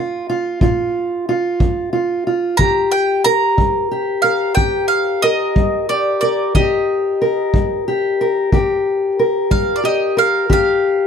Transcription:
Already playing: F3 F4
0.29 F4
0.61 A#2 F4, kick
1.29 F4
1.60 F3, kick
1.93 F4
2.27 F4
2.57 D#3 G4 A#5, kick
2.92 G5
3.24 A#4 A#5
3.57 G3, kick
3.91 G4
4.22 A#4 F5
4.55 D#3 G4 G5, kick
4.88 F5
5.22 A#4 D#5
5.56 G3, kick
5.89 G4 D5
6.21 A#4 D5
6.55 D#3 G4 D#5, kick
7.22 A#4
7.53 G3, kick
7.88 G4
8.21 A#4
8.52 D#3 G4, kick
9.19 A#4
9.51 G3 F5, kick
9.76 D5
9.84 G4 D#5
10.17 A#4 F5
10.49 D#3 G4 F5, kick

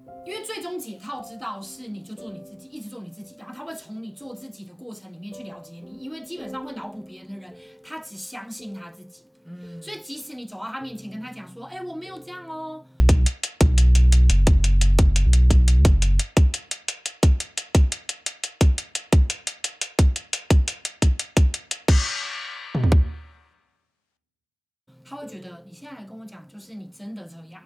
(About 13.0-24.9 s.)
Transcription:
Already playing: B1
13.09 kick, closed hi-hat
13.26 closed hi-hat
13.43 closed hi-hat
13.61 B1, kick, closed hi-hat
13.78 closed hi-hat
13.95 closed hi-hat
14.12 closed hi-hat
14.30 F#1, closed hi-hat
14.47 kick, closed hi-hat
14.64 closed hi-hat
14.81 closed hi-hat
14.99 kick, closed hi-hat
15.16 closed hi-hat
15.25 B1
15.33 closed hi-hat
15.50 kick, closed hi-hat
15.68 closed hi-hat
15.77 D#2
15.85 F#1, kick, closed hi-hat
16.02 closed hi-hat
16.19 closed hi-hat
16.37 kick, closed hi-hat
16.54 closed hi-hat
16.71 closed hi-hat
16.88 closed hi-hat
17.06 closed hi-hat
17.23 kick, closed hi-hat
17.40 closed hi-hat
17.58 closed hi-hat
17.75 kick, closed hi-hat
17.92 closed hi-hat
18.09 closed hi-hat
18.26 closed hi-hat
18.44 closed hi-hat
18.61 kick, closed hi-hat
18.78 closed hi-hat
18.95 closed hi-hat
19.13 kick, closed hi-hat
19.30 closed hi-hat
19.47 closed hi-hat
19.64 closed hi-hat
19.81 closed hi-hat
19.99 kick, closed hi-hat
20.16 closed hi-hat
20.33 closed hi-hat
20.50 kick, closed hi-hat
20.68 closed hi-hat
20.85 closed hi-hat
21.02 kick, closed hi-hat
21.19 closed hi-hat
21.37 kick, closed hi-hat
21.54 closed hi-hat
21.71 closed hi-hat
21.88 kick, crash
22.75 mid tom
22.84 floor tom
22.92 kick

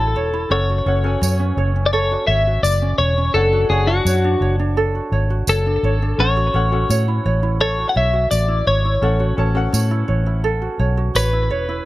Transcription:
Already playing: A1 C#4 E4 F#4 A4 C#5
0.15 E1 C#5
0.34 E4
0.50 F#1 C#4 A4 C#5 F#5
0.69 F#4
0.86 F#1 C#4 A4 C#5 F#5
1.04 C#4 F#4 A4 G#5
1.21 F#2 C#5, tambourine
1.40 C#4
1.57 F#1 C#5
1.76 C#4
1.86 D5
1.93 A4 C#5
2.12 F#4
2.27 G#1 C#5 E5
2.47 F#4
2.63 F#1 D5, tambourine
2.82 C#4
2.98 E1 C#5
3.18 C#4
3.34 F#1 D4 A4 C#5 F#5
3.53 F#4
3.69 F#1 D4 G#4 C#5 F#5
3.87 D4 F#4 C#5 A5
4.05 F#2 C#5, tambourine
4.24 D4
4.41 F#1 C#5
4.59 D4
4.77 A4
4.95 F#4
5.12 G#1 C#5
5.30 F#4
5.47 F#1 A4 C#5, tambourine
5.66 D4
5.83 G#1 C#5
6.02 D4
6.18 A1 C#4 A4 C#5 F#5
6.37 F#4
6.54 A1 C#4 A4 C#5 F#5
6.71 C#4 F#4 A4 F#5
6.90 A2 C#5, tambourine
7.08 E4
7.26 A1 C#5
7.43 E4
7.60 A4 C#5
7.78 F#4
7.89 F#5
7.96 B1 C#5 E5
8.13 F#4
8.31 A1 D5, tambourine
8.48 E4
8.67 G#1 C#5
8.85 E4
9.02 A1 C#4 A4 F#5
9.20 F#4
9.37 A1 C#4 A4 C#5 A5
9.55 C#4 F#4 A4 F#5
9.73 A2 C#5, tambourine
9.91 E4
10.08 A1 C#5
10.26 E4
10.44 A4
10.62 F#4
10.79 B1 C#5
10.97 F#4
11.15 A1 B4 C#5, tambourine
11.33 E4
11.51 E1 C#5
11.69 E4

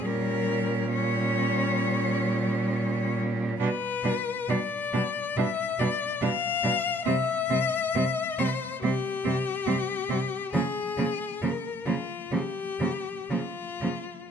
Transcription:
0.04 A#2 G3 C#4 A#4
0.92 G3 C#4 C#5
3.59 B2 G3 D4 B4
4.04 B2 G3 D4
4.49 B2 G3 D4 D5
4.93 B2 G3 D4
5.37 B2 G3 D4 E5
5.79 B2 G3 D4 D5
6.21 B2 G3 D4 F5
6.63 B2 G3 D4
7.05 C3 G3 C4 E5
7.50 C3 G3 C4
7.95 C3 G3 C4
8.39 C3 G3 C4 C5
8.82 C3 G3 C4 G4
9.24 C3 G3 C4
9.66 C3 G3 C4
10.09 C3 G3 C4
10.53 C#3 F3 A#3 G#4
10.98 C#3 F3 A#3
11.41 C#3 F3 A#3 A#4
11.86 C#3 F3 A#3 F4
12.31 C#3 F3 A#3 G4
12.79 C#3 F3 A#3
13.30 C#3 F3 A#3 F4
13.81 C#3 F3 A#3

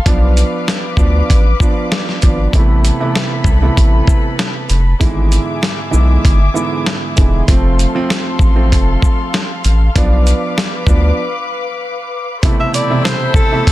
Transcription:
Already playing: F5
0.06 B1 F3 B3 D4 B4 D6, kick, closed hi-hat
0.37 closed hi-hat, shaker
0.68 snare, closed hi-hat
0.97 D2 F3 B3 D4, kick, shaker
1.30 A1, kick, closed hi-hat
1.60 F3 B3 D4, kick, shaker
1.92 snare, closed hi-hat
2.09 snare
2.22 G#1 F3 B3 D4, kick, closed hi-hat, shaker
2.53 A1 C3 E3 A3 B3 E4 A4 B4 B5, kick, closed hi-hat
2.85 closed hi-hat, shaker
3.00 C3 E3 A3 B3 E4
3.15 snare, closed hi-hat
3.44 C2, kick, shaker
3.62 C3 E3 A3 B3 E4
3.77 A1, kick, closed hi-hat
4.07 kick, shaker
4.39 snare, closed hi-hat
4.70 F1, closed hi-hat, shaker
5.00 G#1 G#2 D3 E3 G#3 B3 E4 G#4 E5 D6, kick, closed hi-hat
5.32 closed hi-hat, shaker
5.63 snare, closed hi-hat
5.91 B1 G#2 D3 E3 G#3 B3 E4, shaker
6.25 G1, kick, closed hi-hat
6.54 G#2 D3 E3 G#3 B3 E4, shaker
6.86 snare, closed hi-hat
7.16 E1 G#2 D3 E3 G#3 B3 E4, kick, closed hi-hat, shaker
7.48 F1 F3 A3 C4 A4 F5 C6, kick, closed hi-hat
7.79 closed hi-hat, shaker
7.95 F3 A3 C4
8.10 snare, closed hi-hat
8.39 A1, kick, shaker
8.55 F3 A3 C4
8.72 F1, kick, closed hi-hat
9.02 kick, shaker
9.34 snare, closed hi-hat
9.64 A1, closed hi-hat, shaker
9.95 B1 F3 B3 D4 B4 D6, kick, closed hi-hat
10.27 closed hi-hat, shaker
10.58 snare, closed hi-hat
10.87 D2 F3 B3 D4, kick, shaker
12.42 B2 C3 E3 A3 E4 A4 C5 B5, kick, closed hi-hat
12.60 E5
12.74 D5, closed hi-hat, shaker
12.90 B2 C3 E3 A3 E4
13.04 C5, snare, closed hi-hat
13.34 A4, kick, shaker
13.52 B2 C3 E3 A3 E4
13.67 kick, closed hi-hat

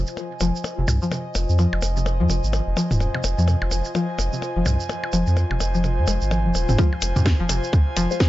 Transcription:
Already playing: F4 C5 D#5 G#5
0.07 shaker
0.17 percussion blips, shaker
0.40 F1 F3, percussion blips, shaker
0.56 shaker
0.64 percussion blips, shaker
0.78 F1 C3
0.88 C2, mid tom, percussion blips, shaker
1.02 F3, shaker
1.12 C3, percussion blips, shaker
1.35 F1, percussion blips, shaker
1.49 F2, shaker
1.59 F3, percussion blips, shaker
1.73 F1, percussion blips
1.82 F1, percussion blips, shaker
1.97 C3, shaker
2.06 percussion blips, shaker
2.20 F2 F3
2.30 F1 C3, percussion blips, shaker
2.44 G#1, shaker
2.53 percussion blips, shaker
2.67 F1
2.77 F3, percussion blips, shaker
2.91 D#1, mid tom, shaker
3.00 percussion blips, shaker
3.15 C3, percussion blips
3.24 F1, percussion blips, shaker
3.38 F2 F3, shaker
3.48 C3, percussion blips, shaker
3.62 F1, percussion blips
3.71 F1, percussion blips, shaker
3.85 shaker
3.95 F3, percussion blips, shaker
4.19 F1, percussion blips, shaker
4.33 C3, shaker
4.42 percussion blips, shaker
4.56 F1 F3
4.66 C2 C3, mid tom, percussion blips, shaker
4.80 shaker
4.89 percussion blips, shaker
5.04 percussion blips
5.13 F1 F3, percussion blips, shaker
5.27 F2, shaker
5.37 percussion blips, shaker
5.51 F1 C3, percussion blips
5.60 F1, percussion blips, shaker
5.74 F3, shaker
5.84 C3, percussion blips, shaker
5.98 F2
6.07 F1 G#3, percussion blips, shaker
6.21 G#1, shaker
6.31 F3, percussion blips, shaker
6.45 F1 F3
6.55 D#1, percussion blips, shaker
6.69 F1 C4, mid tom, shaker
6.78 F3 G#3 F4 C5, kick, percussion blips, shaker
6.93 percussion blips
7.02 F1, open hi-hat, percussion blips, shaker
7.16 F2 C3, mid tom, shaker
7.26 kick, snare, percussion blips, shaker
7.40 F1 F3
7.49 F1 C3, open hi-hat, percussion blips, shaker
7.64 shaker
7.73 kick, percussion blips, shaker
7.97 F1 F3, open hi-hat, percussion blips, shaker
8.11 G#3 F4 C5, shaker
8.20 kick, snare, percussion blips, shaker

